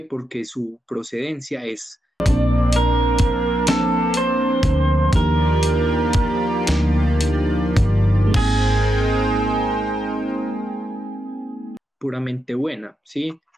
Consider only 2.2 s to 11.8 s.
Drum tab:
CC |------|------|x-----|
HH |xxxxxx|xxxxxx|------|
SD |---o--|---o--|------|
BD |o-o--o|o-o--o|o-----|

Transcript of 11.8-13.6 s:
puramente buena, ¿sí?